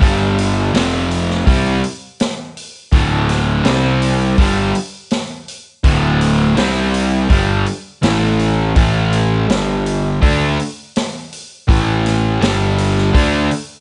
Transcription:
0.00 G1 G2 D3 G3, kick, open hi-hat
0.38 open hi-hat
0.74 F1 F2 C3 F3, snare, open hi-hat
1.11 open hi-hat
1.30 snare
1.46 C2 C3 G3 C4, kick, open hi-hat
1.84 open hi-hat
2.20 snare, open hi-hat
2.57 open hi-hat
2.92 D1 D2 A2 D3, kick, open hi-hat
3.29 snare, open hi-hat
3.65 C2 C3 G3 C4, snare, open hi-hat
4.02 open hi-hat
4.37 G1 G2 D3 G3, kick, open hi-hat
4.75 open hi-hat
5.11 snare, open hi-hat
5.48 open hi-hat
5.84 D1 D2 A2 D3, kick, open hi-hat
6.21 open hi-hat
6.56 C2 C3 G3 C4, snare, open hi-hat
6.94 open hi-hat
7.29 G1 G2 D3 G3, kick, open hi-hat
7.66 open hi-hat
8.02 A1 A2 E3 A3, snare, open hi-hat
8.39 open hi-hat
8.75 A1 A2 E3 A3, kick, open hi-hat
9.13 open hi-hat
9.48 G1 G2 D3 G3, snare, open hi-hat
9.86 open hi-hat
10.22 D2 D3 A3 D4, kick, open hi-hat
10.59 open hi-hat
10.96 snare, open hi-hat
11.33 open hi-hat
11.68 A1 A2 E3 A3, kick, open hi-hat
12.06 snare, open hi-hat
12.41 G1 G2 D3 G3, snare, open hi-hat
12.78 open hi-hat
12.98 snare
13.14 D2 D3 A3 D4, kick, open hi-hat
13.51 open hi-hat

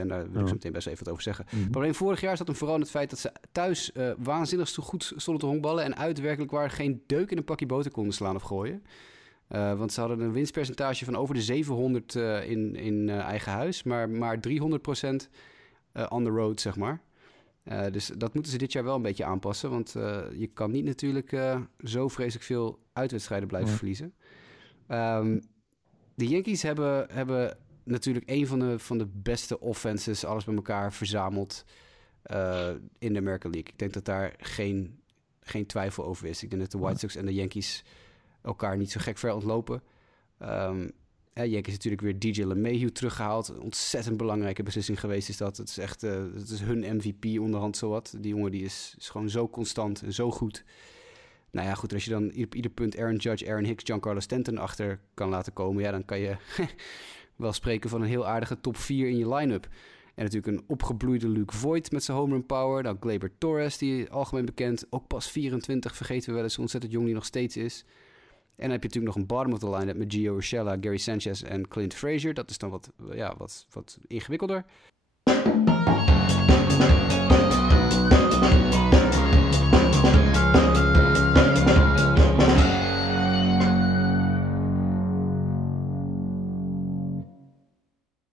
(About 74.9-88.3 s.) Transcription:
75.27 snare
75.46 high tom
75.67 A#4, mid tom
75.87 floor tom
75.98 C#5
76.08 F#1 F#2 C#3 F#3, kick
76.28 F#1 F#2 C#3, closed hi-hat
76.39 C#5
76.49 F#1 F#2 C#3 F#3, kick, snare
76.68 F#1 F#2 C#3 C#5, closed hi-hat
76.80 snare
76.89 F#1 F#2 C#3 F#3 A#3, kick
77.09 F#1 F#2 C#3 C#4, closed hi-hat
77.30 F#1 F#2 C#3 A#3 D#5, kick, snare
77.49 B1 B2 F#3 B3, closed hi-hat
77.69 B1 B2 F#3 B3 F#5, kick
77.90 B1 B2 F#3, closed hi-hat
78.11 B2 F#3 D#5, kick, snare
78.31 B1 B2 F#3, closed hi-hat
78.42 C#5, snare
78.52 B1 B2 F#3 B3, kick
78.72 B1 B2 F#3 D#4 B4, closed hi-hat
78.92 C2 B2 F#3 B3 A#4, kick, snare
79.12 C#2 C#3 F3 G#3, closed hi-hat
79.25 C#5
79.32 C#2 C#3 F3 G#3, kick
79.52 C#2 C#3 F3, closed hi-hat
79.62 C#5
79.73 C#2 C#3 F3, kick, snare
79.93 C#2 C#3 F3 C#5, closed hi-hat
80.04 snare
80.13 C#2 C#3 F3 G#3 G#5, kick
80.33 C#2 C#3 F3 C#4 F5, closed hi-hat
80.53 C#2 C#3 F3 G#3 D#5, kick, snare
80.74 C#3 F3 F5, closed hi-hat
80.94 C#2 C#3 F3 G#3, kick
81.15 C#2 C#3 F3, closed hi-hat
81.34 C#3 F3, kick, snare
81.54 C#2 C#3 F3, closed hi-hat
81.66 snare
81.73 C#2 C#3 F3 G#3, kick
81.95 C#2 C#3 F3 C#4, closed hi-hat
82.15 C#2 C#3 F3 G#3, kick, snare
82.36 C#2 C#3 F3, snare
82.48 snare
82.55 F#1 F#2 C#3 F#3 A#3 C#4 F#4 F#5, kick, crash
83.60 cross-stick

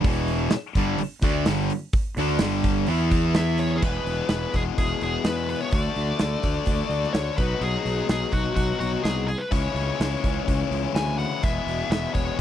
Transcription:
0.04 E1 E2 B2, kick, open hi-hat
0.08 E3
0.28 open hi-hat
0.50 muted fingered electric bass stroke, muted overdriven electric guitar stroke, muted distorted electric guitar stroke, snare, open hi-hat
0.75 G1 G2 D3 G3, kick, open hi-hat
0.98 muted fingered electric bass stroke, muted overdriven electric guitar stroke, muted distorted electric guitar stroke, open hi-hat
1.22 D2 D3 A3 D4, kick, open hi-hat
1.46 G1 G2 D3 G3, snare, open hi-hat
1.70 open hi-hat
1.93 kick, open hi-hat
2.17 D2 D3 A3 D4, open hi-hat
2.39 G1 G2, snare, open hi-hat
2.43 D3 G3
2.64 kick, open hi-hat
2.87 E2 E3 B3, open hi-hat
2.91 E4
3.11 kick, open hi-hat
3.34 E5, snare, open hi-hat
3.58 C#5, open hi-hat
3.76 G#4
3.82 E1 E2 B2 E3 G#3 B3 G#4 B4, kick, crash
4.05 E1, open hi-hat
4.29 E1 B4, snare, open hi-hat
4.53 E1 G#4, kick, open hi-hat
4.78 E1 G#4, kick, open hi-hat
5.01 E1 G#4, open hi-hat
5.24 E2 B4, snare, open hi-hat
5.49 B4, open hi-hat
5.61 C#5
5.71 D2 D3 A3 D4 D5, kick, open hi-hat
5.76 F#4
5.96 D2, open hi-hat
6.19 D2, snare, open hi-hat
6.43 D2, kick, open hi-hat
6.66 D2, kick, open hi-hat
6.90 D2, open hi-hat
7.04 snare
7.13 D2 C#5, snare, open hi-hat
7.38 B1 B2 F#3 B3 D#4 B4, kick, open hi-hat
7.42 F#4
7.61 B1 G#4, open hi-hat
7.85 B1, open hi-hat
8.09 B1 G#4, snare, open hi-hat
8.32 B1 F#4, kick, open hi-hat
8.56 B1 F#4, kick, open hi-hat
8.80 B1 F#4, open hi-hat
9.03 C2 G#4, snare, open hi-hat
9.28 G#4, open hi-hat
9.38 B4
9.51 C#2 C#3 E3 G#3 C#4 E4 C#5, kick, open hi-hat
9.75 C#2, open hi-hat
10.00 C#2, snare, open hi-hat
10.24 C#2, kick, open hi-hat
10.48 C#2, kick, open hi-hat
10.71 C#2, open hi-hat
10.94 D2 G#5, snare, open hi-hat
11.18 F#5, open hi-hat
11.42 E1 E2 B2 E3 G#3 B3 G#4 E5, kick, open hi-hat
11.67 E1, open hi-hat
11.90 E1 E5, snare, open hi-hat
12.14 E1 C#5, kick, open hi-hat

